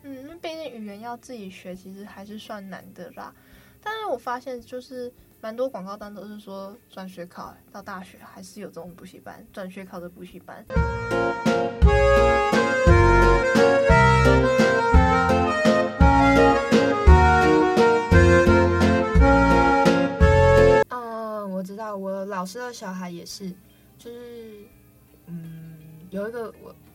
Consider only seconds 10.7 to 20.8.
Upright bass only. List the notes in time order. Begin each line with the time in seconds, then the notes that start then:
10.76 A#1
11.82 A#1
12.87 F#1
13.89 C2
14.94 F2
16.01 A#1
17.07 D#2
18.12 F2
18.47 F2
19.15 A#1
20.20 F1